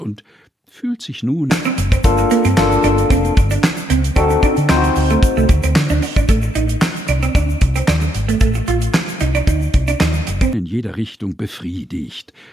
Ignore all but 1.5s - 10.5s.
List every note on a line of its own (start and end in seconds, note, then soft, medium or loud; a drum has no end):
1.51 snare loud
1.51 clap medium
1.51 shaker medium
1.64 1.73 C4 medium
1.64 shaker medium
1.78 1.96 F#1 medium
1.78 muted clean electric guitar stroke soft
1.78 closed hi-hat medium
1.78 shaker medium
1.92 2.00 C4 medium
1.92 kick loud
1.92 closed hi-hat medium
1.92 shaker medium
2.04 2.23 G1 loud
2.04 2.42 A#3 medium
2.04 2.42 D4 medium
2.04 2.42 F4 medium
2.04 2.43 A4 medium
2.04 kick loud
2.04 closed hi-hat loud
2.04 shaker medium
2.17 muted clean electric guitar stroke soft
2.17 closed hi-hat soft
2.17 shaker medium
2.30 2.40 A#3 medium
2.30 closed hi-hat medium
2.30 shaker medium
2.44 2.53 G2 medium
2.44 2.53 C4 medium
2.44 closed hi-hat medium
2.44 shaker soft
2.57 2.76 G1 loud
2.57 3.32 A#3 medium
2.57 3.32 D4 medium
2.57 3.32 F4 medium
2.57 3.33 A4 loud
2.57 snare loud
2.57 clap loud
2.57 shaker medium
2.72 shaker medium
2.83 3.02 G1 loud
2.83 2.93 D4 medium
2.83 closed hi-hat medium
2.83 shaker soft
2.98 closed hi-hat soft
2.98 shaker soft
3.10 3.29 F1 loud
3.10 3.19 C4 medium
3.10 kick loud
3.10 closed hi-hat loud
3.10 shaker medium
3.25 closed hi-hat soft
3.25 shaker medium
3.37 3.56 G1 loud
3.37 muted clean electric guitar stroke soft
3.37 kick loud
3.37 closed hi-hat medium
3.37 shaker medium
3.50 3.59 D4 medium
3.50 closed hi-hat medium
3.50 shaker medium
3.64 snare loud
3.64 clap medium
3.64 shaker medium
3.77 closed hi-hat soft
3.77 shaker medium
3.90 4.09 C#2 medium
3.90 3.99 C4 medium
3.90 closed hi-hat medium
3.90 shaker medium
4.04 closed hi-hat medium
4.04 shaker medium
4.16 4.35 D2 loud
4.16 4.54 C4 medium
4.16 4.25 D4 loud
4.16 4.54 D#4 medium
4.16 4.55 F#4 medium
4.16 4.55 A4 medium
4.16 kick loud
4.16 closed hi-hat loud
4.16 shaker medium
4.30 muted clean electric guitar stroke soft
4.30 closed hi-hat soft
4.30 shaker medium
4.43 4.52 D4 medium
4.43 kick medium
4.43 closed hi-hat medium
4.43 shaker medium
4.57 4.66 D3 loud
4.57 closed hi-hat medium
4.57 shaker medium
4.69 4.88 D2 loud
4.69 5.44 C4 medium
4.69 4.79 C4 medium
4.69 5.45 D#4 medium
4.69 4.76 F4 medium
4.69 5.45 C5 loud
4.69 snare loud
4.69 clap loud
4.69 shaker medium
4.76 5.48 F#4 medium
4.84 muted clean electric guitar stroke soft
4.84 closed hi-hat soft
4.84 shaker medium
4.96 5.15 D2 medium
4.96 open hi-hat medium
4.96 shaker medium
5.10 5.18 A3 medium
5.10 closed hi-hat soft
5.10 shaker soft
5.23 kick loud
5.23 closed hi-hat medium
5.23 shaker medium
5.37 5.46 C2 loud
5.37 5.45 A3 medium
5.37 shaker medium
5.49 5.59 D2 medium
5.49 muted clean electric guitar stroke soft
5.49 kick medium
5.49 closed hi-hat medium
5.49 shaker medium
5.63 5.72 D2 medium
5.63 5.72 C4 medium
5.63 closed hi-hat medium
5.63 shaker medium
5.76 5.86 D3 loud
5.76 snare loud
5.76 clap loud
5.76 shaker medium
5.89 5.99 D2 medium
5.89 5.98 D4 medium
5.89 shaker medium
6.02 muted clean electric guitar stroke soft
6.02 open hi-hat medium
6.02 shaker medium
6.16 6.25 G#1 medium
6.16 6.25 D4 medium
6.16 kick medium
6.16 closed hi-hat medium
6.16 shaker medium
6.28 6.47 A1 medium
6.28 6.38 A3 medium
6.28 kick loud
6.28 closed hi-hat medium
6.28 shaker medium
6.42 muted clean electric guitar stroke soft
6.42 shaker medium
6.55 6.74 A1 loud
6.55 6.64 D#4 medium
6.55 closed hi-hat medium
6.55 shaker medium
6.69 closed hi-hat medium
6.69 shaker soft
6.81 muted clean electric guitar stroke soft
6.81 snare loud
6.81 clap medium
6.81 shaker medium
6.96 closed hi-hat soft
6.96 shaker soft
7.08 7.27 C2 medium
7.08 7.18 D4 medium
7.08 closed hi-hat medium
7.08 shaker soft
7.23 7.31 C4 medium
7.23 closed hi-hat soft
7.23 shaker soft
7.35 7.54 D2 medium
7.35 7.44 D4 medium
7.35 kick loud
7.35 closed hi-hat medium
7.35 shaker medium
7.50 shaker soft
7.61 7.80 C2 medium
7.61 muted clean electric guitar stroke soft
7.61 kick medium
7.61 closed hi-hat medium
7.75 7.84 C4 medium
7.75 closed hi-hat medium
7.75 shaker medium
7.88 8.07 D#2 medium
7.88 7.97 D4 medium
7.88 snare loud
7.88 clap medium
7.88 shaker medium
8.01 muted clean electric guitar stroke soft
8.01 shaker medium
8.14 8.33 G#1 medium
8.14 closed hi-hat medium
8.14 shaker soft
8.28 8.37 A3 medium
8.28 closed hi-hat medium
8.28 shaker soft
8.40 8.60 A1 loud
8.40 8.50 A3 medium
8.40 kick loud
8.40 closed hi-hat medium
8.40 shaker medium
8.54 muted clean electric guitar stroke soft
8.54 closed hi-hat soft
8.54 shaker medium
8.67 8.86 A1 loud
8.67 8.77 F4 medium
8.67 closed hi-hat medium
8.67 shaker soft
8.81 closed hi-hat medium
8.81 shaker soft
8.94 muted clean electric guitar stroke soft
8.94 snare loud
8.94 clap medium
8.94 shaker medium
9.09 closed hi-hat soft
9.09 shaker soft
9.20 9.40 C2 medium
9.20 9.30 D#4 medium
9.20 closed hi-hat medium
9.20 shaker soft
9.35 9.43 D4 medium
9.35 closed hi-hat soft
9.35 shaker soft
9.47 9.66 D2 medium
9.47 9.56 D#4 medium
9.47 kick loud
9.47 closed hi-hat medium
9.47 shaker medium
9.62 shaker soft
9.74 9.93 C2 medium
9.74 muted clean electric guitar stroke soft
9.74 kick medium
9.74 closed hi-hat medium
9.88 9.96 D4 medium
9.88 closed hi-hat medium
9.88 shaker medium
10.00 10.19 D#2 medium
10.00 10.10 D#4 medium
10.00 snare loud
10.00 clap medium
10.00 shaker medium
10.14 shaker soft
10.27 10.46 F#1 medium
10.27 muted clean electric guitar stroke soft
10.27 closed hi-hat medium
10.27 shaker medium
10.41 10.49 C4 medium
10.41 kick medium
10.41 closed hi-hat medium
10.41 shaker soft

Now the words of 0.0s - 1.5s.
und fühlt sich nun